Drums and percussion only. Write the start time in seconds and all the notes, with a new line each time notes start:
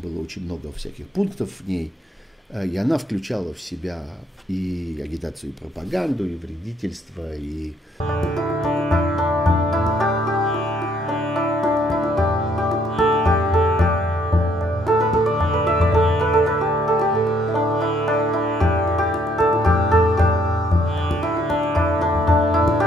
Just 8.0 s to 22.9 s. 8.09 tabla na
8.23 tabla ke
8.37 tabla te
8.50 tabla te
8.63 tabla ke
8.77 tabla te
8.91 tabla na, tabla ge
9.46 tabla tin, tabla ge
9.73 tabla na
9.86 tabla ke
10.00 tabla na
10.54 tabla te
10.82 tabla te
11.08 tabla tin
11.36 tabla na
11.64 tabla te
11.77 tabla te
11.90 tabla ke
12.04 tabla te
12.18 tabla na, tabla ge
12.71 tabla te
12.85 tabla te
12.99 tabla ke
13.13 tabla te
13.26 tabla na, tabla ge
13.52 tabla ge
13.79 tabla na, tabla ge
14.32 tabla tin, tabla ge
14.61 tabla na
14.87 tabla te
15.00 tabla te
15.13 tabla ke
15.26 tabla te
15.41 tabla na, tabla ge
15.67 tabla te
15.80 tabla ge
15.92 tabla tin, tabla ge
16.20 tabla na
16.46 tabla na
16.99 tabla te
17.27 tabla te
17.54 tabla tin
17.81 tabla na
18.08 tabla na
18.61 tabla na, tabla ge
18.88 tabla te
19.14 tabla te
19.27 tabla te
19.40 tabla ke
19.53 tabla te
19.66 tabla na, tabla ge
19.93 tabla ge
20.20 tabla na, tabla ge
20.71 tabla tin, tabla ge
20.98 tabla na
21.11 tabla ke
21.23 tabla te
21.37 tabla te
21.50 tabla ke
21.63 tabla te
21.76 tabla na, tabla ge
22.01 tabla te
22.15 tabla ge
22.28 tabla tin, tabla ge
22.54 tabla na
22.68 tabla ke
22.80 tabla na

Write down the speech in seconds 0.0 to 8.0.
было очень много всяких пунктов в ней, э, и она включала в себя и агитацию, и пропаганду, и вредительство, и